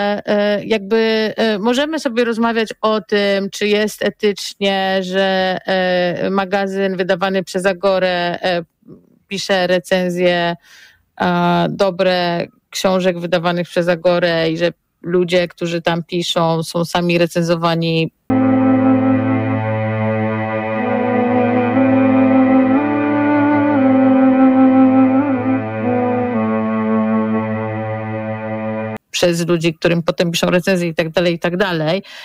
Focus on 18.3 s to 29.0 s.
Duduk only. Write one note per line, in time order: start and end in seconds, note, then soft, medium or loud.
18.30 19.72 C4 medium
20.74 21.77 B3 medium
21.75 22.80 C4 medium
22.78 23.79 D4 medium
23.78 25.22 C4 loud
25.21 25.31 D4 medium
25.29 25.38 C4 medium
25.37 25.46 B3 medium
25.45 25.55 C4 medium
25.81 26.36 B3 medium
26.34 27.99 A3 medium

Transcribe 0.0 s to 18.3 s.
e, jakby e, możemy sobie rozmawiać o tym, czy jest etycznie, że e, magazyn wydawany przez Agorę pisze recenzje dobre książek wydawanych przez Agorę i że ludzie, którzy tam piszą, są sami recenzowani